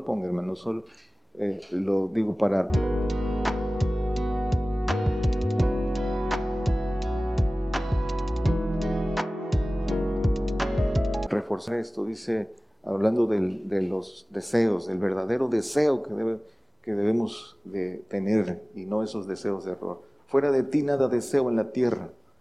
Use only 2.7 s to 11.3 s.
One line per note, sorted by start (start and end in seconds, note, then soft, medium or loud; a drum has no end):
2.70 3.77 G#1 loud
2.70 5.56 B2 medium
2.70 5.56 G#3 medium
2.70 4.83 G#3 medium
2.70 5.59 G#3 medium
2.70 3.09 B3 medium
2.70 5.56 B3 medium
2.70 4.84 B3 medium
2.70 3.10 F#4 medium
2.70 11.14 F#4 medium
2.70 3.10 A#4 medium
2.70 kick loud
2.70 closed hi-hat medium
2.74 4.85 D#4 medium
2.74 4.85 F#4 medium
2.74 2.82 A#4 medium
2.83 4.89 B4 medium
3.10 4.17 B3 medium
3.10 3.81 F#4 medium
3.10 4.88 A#4 medium
3.10 closed hi-hat medium
3.45 clap loud
3.45 closed hi-hat medium
3.80 4.50 G#1 loud
3.80 4.89 F#4 medium
3.80 kick medium
3.80 closed hi-hat medium
4.16 4.88 B3 medium
4.16 closed hi-hat medium
4.52 4.90 G#1 loud
4.52 kick medium
4.52 closed hi-hat medium
4.88 5.05 G#2 loud
4.88 5.57 G#3 medium
4.88 5.95 B3 medium
4.88 5.60 B3 medium
4.88 5.60 D#4 medium
4.88 5.96 F#4 medium
4.88 5.60 F#4 medium
4.88 5.67 A#4 medium
4.88 5.61 A#4 medium
4.88 clap loud
4.88 closed hi-hat medium
5.06 5.44 G#1 loud
5.06 kick medium
5.23 kick loud
5.23 closed hi-hat medium
5.23 open hi-hat medium
5.33 closed hi-hat medium
5.41 5.59 G#2 loud
5.41 closed hi-hat soft
5.50 closed hi-hat soft
5.58 6.63 F#1 loud
5.58 11.14 E3 medium
5.58 8.49 F#3 medium
5.58 8.40 G#3 medium
5.58 8.42 B3 medium
5.58 8.41 C#4 medium
5.58 8.42 C#4 medium
5.58 8.42 E4 medium
5.58 8.42 F#4 medium
5.58 kick loud
5.58 closed hi-hat medium
5.63 8.43 B4 medium
5.95 7.02 C#4 medium
5.95 6.67 E4 medium
5.95 7.75 B4 medium
5.95 closed hi-hat medium
6.31 clap loud
6.31 closed hi-hat medium
6.66 7.05 F#1 loud
6.66 7.74 E4 medium
6.66 kick medium
6.66 closed hi-hat medium
7.02 7.37 A#1 loud
7.02 7.73 C#4 medium
7.02 closed hi-hat medium
7.38 7.90 F#1 loud
7.38 kick medium
7.38 closed hi-hat medium
7.74 8.53 C#4 medium
7.74 8.82 E4 medium
7.74 8.53 B4 medium
7.74 clap loud
7.74 closed hi-hat medium
7.92 8.29 F#1 loud
7.92 kick medium
8.09 closed hi-hat medium
8.09 open hi-hat medium
8.19 closed hi-hat medium
8.28 8.45 A#1 loud
8.28 closed hi-hat soft
8.36 closed hi-hat soft
8.44 9.14 E1 loud
8.44 9.88 E3 medium
8.44 8.51 G3 medium
8.44 11.14 G#3 medium
8.44 9.85 D#4 medium
8.44 9.86 E4 medium
8.44 9.86 F#4 medium
8.44 9.87 D#5 medium
8.44 kick loud
8.44 closed hi-hat medium
8.49 9.86 G#3 medium
8.49 9.87 B4 medium
8.81 10.59 G#3 medium
8.81 9.52 D#4 medium
8.81 10.61 F#4 medium
8.81 closed hi-hat medium
9.17 clap loud
9.17 closed hi-hat medium
9.52 10.21 F#1 loud
9.52 9.95 D#4 medium
9.52 kick medium
9.52 closed hi-hat medium
9.87 11.27 F#3 medium
9.87 11.27 G#3 medium
9.87 11.14 A#3 medium
9.87 11.27 C#4 medium
9.87 11.27 E4 medium
9.87 11.27 F#4 medium
9.87 closed hi-hat medium
9.91 11.27 A#4 medium
10.24 10.76 F#1 loud
10.24 kick medium
10.24 closed hi-hat soft
10.36 closed hi-hat soft
10.48 closed hi-hat medium
10.60 11.27 A#3 medium
10.60 11.27 E4 medium
10.60 11.27 G#4 medium
10.60 10.77 C#5 medium
10.60 clap loud
10.60 closed hi-hat medium
10.78 11.27 F#1 loud
10.78 10.95 D#5 medium
10.78 kick medium
10.95 11.13 E5 medium
10.95 kick loud
10.95 closed hi-hat soft
10.95 open hi-hat medium
11.05 closed hi-hat medium
11.14 11.27 G#5 medium
11.14 closed hi-hat medium
11.23 closed hi-hat medium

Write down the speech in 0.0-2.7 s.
ponga hermano, solo lo digo para